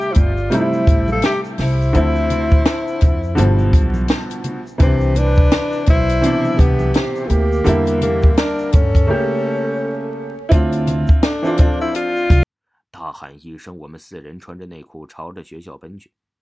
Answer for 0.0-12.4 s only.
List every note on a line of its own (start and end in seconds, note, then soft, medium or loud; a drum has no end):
0.00 0.29 C3 medium
0.00 0.29 G3 medium
0.00 0.30 A3 medium
0.00 0.30 E4 medium
0.00 0.14 G4 loud
0.00 0.13 E5 medium
0.00 shaker soft
0.11 0.21 E4 medium
0.11 0.19 C5 medium
0.11 closed hi-hat medium
0.16 0.48 G1 medium
0.16 0.57 F4 medium
0.16 0.54 D5 medium
0.16 kick medium
0.16 low conga medium
0.16 shaker soft
0.37 shaker soft
0.50 1.71 C3 medium
0.50 1.72 G3 medium
0.50 1.73 A3 medium
0.50 0.60 D#4 medium
0.50 1.09 C5 medium
0.50 closed hi-hat medium
0.50 shaker medium
0.55 1.10 E4 medium
0.60 1.77 E4 medium
0.73 high conga soft
0.73 shaker soft
0.87 1.19 A1 medium
0.87 kick loud
0.87 closed hi-hat medium
0.87 shaker soft
1.08 1.23 F5 medium
1.08 high conga medium
1.08 shaker soft
1.12 1.24 A4 medium
1.22 1.41 G4 medium
1.22 1.33 E5 medium
1.22 snare medium
1.22 closed hi-hat medium
1.22 shaker medium
1.44 shaker soft
1.58 1.91 C2 medium
1.58 3.70 C5 medium
1.58 snare soft
1.58 open hi-hat soft
1.58 low conga soft
1.58 shaker soft
1.62 3.71 E4 loud
1.82 shaker soft
1.93 2.58 D2 loud
1.93 3.14 D3 medium
1.93 3.15 F3 medium
1.93 3.16 C4 medium
1.93 closed hi-hat medium
1.93 shaker medium
1.97 3.16 E4 medium
2.16 shaker soft
2.30 closed hi-hat medium
2.30 low conga medium
2.30 shaker soft
2.51 kick medium
2.51 shaker soft
2.65 snare loud
2.65 closed hi-hat medium
2.65 shaker medium
2.87 shaker soft
3.01 3.34 F2 medium
3.01 kick loud
3.01 closed hi-hat medium
3.01 low conga medium
3.01 shaker soft
3.23 shaker soft
3.35 3.69 G1 loud
3.35 4.58 B2 medium
3.35 4.57 D3 medium
3.35 4.58 G3 medium
3.35 closed hi-hat medium
3.35 shaker medium
3.39 4.59 F3 loud
3.59 high conga soft
3.59 shaker soft
3.73 4.05 B1 medium
3.73 kick loud
3.73 closed hi-hat medium
3.73 shaker soft
3.94 high conga medium
3.94 shaker soft
4.08 snare medium
4.08 closed hi-hat medium
4.08 shaker medium
4.30 closed hi-hat medium
4.30 shaker soft
4.44 closed hi-hat medium
4.44 low conga medium
4.44 shaker soft
4.67 shaker soft
4.78 5.44 C2 loud
4.78 6.00 C3 medium
4.78 6.00 E3 medium
4.78 5.20 C4 loud
4.78 5.17 G4 medium
4.78 6.01 B4 medium
4.78 kick loud
4.78 closed hi-hat medium
4.78 shaker medium
4.82 6.02 D4 medium
5.00 shaker soft
5.15 5.88 D4 loud
5.15 5.86 B4 loud
5.15 closed hi-hat medium
5.15 low conga medium
5.15 shaker soft
5.35 kick medium
5.35 shaker soft
5.51 snare loud
5.51 closed hi-hat loud
5.51 shaker medium
5.72 shaker soft
5.86 6.19 B1 medium
5.86 6.61 E4 loud
5.86 6.59 C5 loud
5.86 kick loud
5.86 closed hi-hat medium
5.86 low conga medium
5.86 shaker soft
6.08 closed hi-hat medium
6.08 shaker soft
6.21 7.44 B2 medium
6.21 7.43 C3 medium
6.21 7.43 E3 medium
6.21 closed hi-hat medium
6.21 shaker medium
6.25 7.45 D4 medium
6.44 high conga soft
6.44 shaker soft
6.57 6.91 C2 medium
6.57 6.98 B3 medium
6.57 6.93 G4 medium
6.57 kick medium
6.57 closed hi-hat medium
6.57 shaker soft
6.79 high conga medium
6.79 shaker medium
6.93 7.29 C4 medium
6.93 7.26 G4 medium
6.93 snare loud
6.93 closed hi-hat medium
6.93 shaker medium
7.15 shaker soft
7.25 7.33 A3 medium
7.25 7.29 F4 medium
7.25 7.99 G4 medium
7.29 7.62 D2 medium
7.29 8.02 A#3 loud
7.29 closed hi-hat medium
7.29 low conga medium
7.29 shaker soft
7.52 shaker soft
7.64 8.30 E2 loud
7.64 8.86 D3 medium
7.64 8.86 G3 medium
7.64 8.87 A#3 medium
7.64 closed hi-hat medium
7.64 shaker medium
7.68 8.88 E4 medium
7.86 closed hi-hat soft
7.86 shaker soft
7.99 8.35 A#3 medium
7.99 8.34 G4 medium
7.99 closed hi-hat medium
7.99 low conga medium
7.99 shaker soft
8.22 kick medium
8.22 shaker soft
8.35 8.76 D4 medium
8.35 8.73 A#4 medium
8.35 snare loud
8.35 closed hi-hat medium
8.35 shaker medium
8.59 shaker medium
8.71 9.05 G2 medium
8.71 10.16 C#4 medium
8.71 10.15 A4 medium
8.71 kick loud
8.71 closed hi-hat medium
8.71 low conga medium
8.71 shaker soft
8.95 kick medium
8.95 closed hi-hat soft
8.95 shaker soft
9.07 10.28 C#3 medium
9.07 10.29 A3 medium
9.07 10.30 A#3 medium
9.07 10.30 G4 medium
10.49 11.03 D2 loud
10.49 11.25 C4 medium
10.49 11.26 D4 medium
10.49 11.25 E4 medium
10.49 kick loud
10.49 closed hi-hat medium
10.49 shaker medium
10.53 11.27 F4 medium
10.72 closed hi-hat soft
10.72 shaker soft
10.87 closed hi-hat medium
10.87 low conga medium
10.87 shaker soft
11.07 kick medium
11.07 shaker soft
11.22 11.77 D4 medium
11.22 11.76 A4 medium
11.22 snare loud
11.22 closed hi-hat medium
11.22 shaker medium
11.42 11.55 E3 medium
11.42 11.56 C4 medium
11.42 11.57 D4 medium
11.42 shaker medium
11.47 11.57 F4 medium
11.57 12.43 F3 medium
11.57 12.43 C4 medium
11.57 12.43 D4 medium
11.57 12.43 F4 medium
11.57 kick loud
11.57 closed hi-hat medium
11.57 low conga medium
11.57 shaker soft
11.80 11.94 E4 medium
11.80 11.93 C5 medium
11.80 shaker soft
11.94 12.43 F4 loud
11.94 12.43 D5 medium
11.94 closed hi-hat medium
11.94 shaker medium
12.17 shaker soft
12.30 12.43 C2 medium
12.30 kick medium
12.30 closed hi-hat medium
12.30 high conga soft
12.30 shaker medium